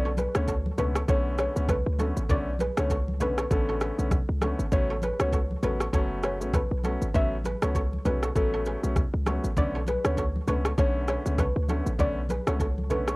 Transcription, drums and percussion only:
0.17 high conga, shaker
0.35 cross-stick, shaker
0.48 kick, shaker
0.66 high conga
0.78 low conga, shaker
0.95 cross-stick, shaker
1.08 kick, shaker
1.38 cross-stick, shaker
1.56 shaker
1.69 kick, cross-stick, high conga, low conga, shaker
1.99 high conga, shaker
2.17 shaker
2.29 kick, low conga, shaker
2.59 high conga, shaker
2.77 cross-stick, shaker
2.90 kick, shaker
3.08 high conga
3.20 low conga, shaker
3.38 cross-stick, shaker
3.51 kick, shaker
3.81 cross-stick, shaker
3.99 shaker
4.11 kick, cross-stick, high conga, low conga, shaker
4.41 cross-stick, high conga, shaker
4.59 shaker
4.72 kick, low conga, shaker
5.02 high conga, shaker
5.20 cross-stick, shaker
5.32 kick, shaker
5.51 high conga
5.63 low conga, shaker
5.80 cross-stick, shaker
5.93 kick, shaker
6.23 cross-stick, shaker
6.41 shaker
6.54 kick, cross-stick, high conga, low conga, shaker
6.83 high conga, shaker
7.02 shaker
7.14 kick, low conga, shaker
7.44 high conga, shaker
7.62 cross-stick, shaker
7.75 kick, shaker
7.93 high conga
8.05 high conga, low conga, shaker
8.23 cross-stick, shaker
8.36 kick, shaker
8.66 shaker
8.84 shaker
8.96 kick, cross-stick, high conga, low conga, shaker
9.26 cross-stick, high conga, shaker
9.44 shaker
9.57 kick, low conga, shaker
9.87 high conga, shaker
10.05 cross-stick, shaker
10.17 kick, shaker
10.36 high conga
10.48 low conga, shaker
10.65 cross-stick, shaker
10.78 kick, shaker
11.08 cross-stick, shaker
11.26 shaker
11.38 kick, cross-stick, high conga, low conga, shaker
11.68 high conga, shaker
11.87 shaker
11.99 kick, low conga, shaker
12.29 high conga, shaker
12.47 cross-stick, shaker
12.60 kick, shaker
12.78 high conga
12.90 low conga, shaker
13.08 cross-stick, shaker

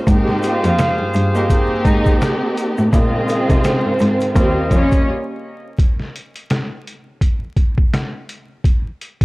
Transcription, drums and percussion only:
0.07 kick, closed hi-hat, shaker
0.28 snare
0.43 closed hi-hat, shaker
0.64 closed hi-hat, shaker
0.79 cross-stick, snare, closed hi-hat, shaker
1.14 closed hi-hat, shaker
1.35 shaker
1.50 kick, closed hi-hat, shaker
1.85 kick, closed hi-hat, shaker
2.06 kick, shaker
2.21 cross-stick, snare, closed hi-hat, shaker
2.57 closed hi-hat, shaker
2.78 shaker
2.93 kick, closed hi-hat, shaker
3.28 closed hi-hat, shaker
3.50 kick, closed hi-hat, shaker
3.64 cross-stick, snare, closed hi-hat, shaker
3.99 snare, closed hi-hat, shaker
4.20 closed hi-hat, shaker
4.35 kick, closed hi-hat, shaker
4.71 kick, closed hi-hat, shaker
4.92 kick, closed hi-hat, shaker
5.79 kick, closed hi-hat
6.00 snare
6.16 closed hi-hat
6.36 closed hi-hat
6.50 cross-stick, snare, closed hi-hat
6.87 closed hi-hat
7.21 kick, closed hi-hat
7.57 kick, closed hi-hat
7.78 kick
7.94 cross-stick, snare, closed hi-hat
8.29 closed hi-hat
8.64 kick, closed hi-hat
9.01 closed hi-hat
9.21 kick, closed hi-hat

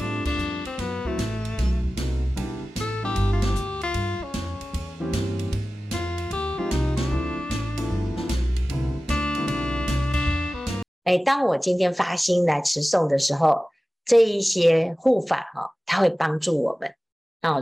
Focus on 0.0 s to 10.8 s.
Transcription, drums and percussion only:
0.25 kick, crash
0.39 hi-hat pedal
0.65 ride
0.78 kick, snare, ride
1.05 kick
1.18 kick, snare, hi-hat pedal, ride
1.45 ride
1.58 kick, snare, ride
1.84 kick
1.97 kick, snare, hi-hat pedal, ride
2.37 kick, ride
2.76 kick, snare, hi-hat pedal, ride
3.16 kick, ride
3.42 snare, ride
3.55 hi-hat pedal
3.81 ride
3.94 kick, ride
4.34 kick, snare, hi-hat pedal, ride
4.61 ride
4.74 kick, ride
5.13 kick, snare, hi-hat pedal, ride
5.39 ride
5.52 kick, ride
5.91 kick, snare, hi-hat pedal, ride
6.18 ride
6.31 kick, ride
6.71 kick, snare, hi-hat pedal, ride
6.97 snare, ride
7.50 kick, snare, hi-hat pedal, ride
7.78 ride
7.90 kick
8.17 snare
8.29 kick, snare, hi-hat pedal, ride
8.56 ride
8.69 kick, ride
9.09 kick, snare, hi-hat pedal, ride
9.35 ride
9.48 kick, ride
9.88 kick, snare, hi-hat pedal, ride
10.14 kick, crash
10.67 kick, snare, hi-hat pedal, ride

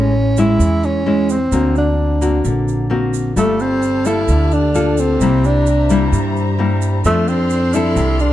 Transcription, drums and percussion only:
0.37 shaker
0.60 shaker
0.83 shaker
1.29 shaker
1.52 shaker
1.75 shaker
2.22 shaker
2.45 shaker
2.68 shaker
3.14 shaker
3.37 shaker
3.60 shaker
3.82 shaker
4.05 shaker
4.28 shaker
4.51 shaker
4.75 shaker
4.97 shaker
5.21 shaker
5.44 shaker
5.66 shaker
5.90 shaker
6.13 shaker
6.36 shaker
6.82 shaker
7.05 shaker
7.28 shaker
7.50 shaker
7.73 shaker
7.96 shaker
8.19 shaker

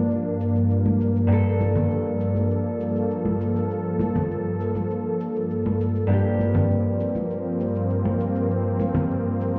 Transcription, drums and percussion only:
0.11 shaker
0.41 shaker
0.56 shaker
0.71 shaker
0.86 high conga
1.01 shaker
1.16 shaker
1.31 shaker
1.61 high conga, shaker
1.76 low conga, shaker
1.91 shaker
2.21 shaker
2.35 high conga, shaker
2.51 shaker
2.81 shaker
2.96 shaker
3.11 shaker
3.25 high conga
3.41 shaker
3.56 shaker
3.71 shaker
3.99 high conga, shaker
4.16 low conga, shaker
4.31 shaker
4.61 shaker
4.75 high conga, shaker
4.91 shaker
5.21 shaker
5.36 shaker
5.51 shaker
5.66 high conga
5.81 shaker
5.96 shaker
6.11 shaker
6.39 high conga, shaker
6.55 low conga, shaker
6.71 shaker
7.00 shaker
7.15 high conga, shaker
7.31 shaker
7.60 shaker
7.75 shaker
7.90 shaker
8.05 high conga
8.20 shaker
8.36 shaker
8.51 shaker
8.79 high conga, shaker
8.95 low conga, shaker
9.11 shaker
9.41 shaker
9.54 high conga

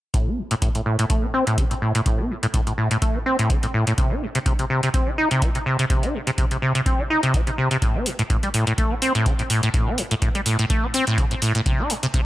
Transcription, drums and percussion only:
0.14 kick, closed hi-hat
0.51 closed hi-hat
0.62 kick, closed hi-hat
0.75 closed hi-hat
0.99 closed hi-hat
1.10 kick, closed hi-hat
1.47 closed hi-hat
1.58 kick, closed hi-hat
1.71 closed hi-hat
1.95 closed hi-hat
2.06 kick, closed hi-hat
2.43 closed hi-hat
2.54 kick, closed hi-hat
2.67 closed hi-hat
2.91 closed hi-hat
3.02 kick, closed hi-hat
3.39 closed hi-hat
3.50 kick, closed hi-hat
3.63 closed hi-hat
3.87 closed hi-hat
3.98 kick, closed hi-hat
4.35 closed hi-hat
4.46 kick, closed hi-hat
4.59 closed hi-hat
4.83 closed hi-hat
4.94 kick, closed hi-hat
5.31 closed hi-hat
5.42 kick, closed hi-hat
5.55 closed hi-hat
5.79 closed hi-hat
5.90 kick, closed hi-hat
6.03 closed hi-hat
6.27 closed hi-hat
6.38 kick, closed hi-hat
6.51 closed hi-hat
6.75 closed hi-hat
6.86 kick, closed hi-hat
7.23 closed hi-hat
7.34 kick, closed hi-hat
7.47 closed hi-hat
7.71 closed hi-hat
7.82 kick, closed hi-hat
8.06 open hi-hat
8.19 closed hi-hat
8.30 kick, closed hi-hat
8.43 closed hi-hat
8.54 open hi-hat
8.67 closed hi-hat
8.78 kick, closed hi-hat
9.02 open hi-hat
9.15 closed hi-hat
9.26 kick, closed hi-hat
9.39 closed hi-hat
9.50 open hi-hat
9.63 closed hi-hat
9.74 kick, closed hi-hat
9.98 open hi-hat
10.11 closed hi-hat
10.22 kick, closed hi-hat
10.35 closed hi-hat
10.46 open hi-hat
10.59 closed hi-hat
10.70 kick, closed hi-hat
10.94 open hi-hat
11.07 closed hi-hat
11.18 kick, closed hi-hat
11.31 closed hi-hat
11.42 open hi-hat
11.55 closed hi-hat
11.66 kick, closed hi-hat
11.90 open hi-hat
12.03 closed hi-hat
12.14 kick, closed hi-hat

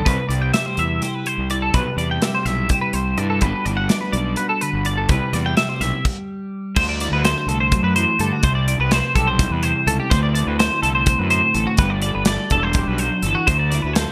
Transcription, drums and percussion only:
0.06 kick, closed hi-hat
0.30 closed hi-hat
0.54 snare, closed hi-hat
0.77 closed hi-hat
1.02 snare, closed hi-hat
1.26 closed hi-hat
1.50 closed hi-hat
1.74 kick, closed hi-hat
1.98 closed hi-hat
2.22 snare, closed hi-hat
2.46 snare, closed hi-hat
2.69 kick, closed hi-hat
2.93 closed hi-hat
3.18 closed hi-hat
3.41 kick, closed hi-hat
3.66 closed hi-hat
3.89 snare, closed hi-hat
4.13 closed hi-hat
4.36 closed hi-hat
4.61 closed hi-hat
4.85 closed hi-hat
5.09 kick, closed hi-hat
5.33 snare, closed hi-hat
5.57 snare, closed hi-hat
5.81 snare, closed hi-hat
6.05 kick, crash
6.76 kick, crash
7.00 closed hi-hat
7.25 snare, closed hi-hat
7.49 closed hi-hat
7.72 kick, closed hi-hat
7.96 closed hi-hat
8.19 closed hi-hat
8.43 kick, closed hi-hat
8.68 closed hi-hat
8.91 snare, closed hi-hat
9.15 kick, closed hi-hat
9.39 kick, closed hi-hat
9.63 closed hi-hat
9.88 closed hi-hat
10.11 kick, closed hi-hat
10.35 closed hi-hat
10.60 snare, closed hi-hat
10.83 closed hi-hat
11.06 kick, closed hi-hat
11.30 closed hi-hat
11.54 closed hi-hat
11.77 kick, closed hi-hat
12.02 closed hi-hat
12.25 snare, closed hi-hat
12.50 kick, closed hi-hat
12.73 kick, closed hi-hat
12.98 closed hi-hat
13.23 closed hi-hat
13.47 kick, closed hi-hat
13.72 snare, closed hi-hat
13.96 snare, closed hi-hat

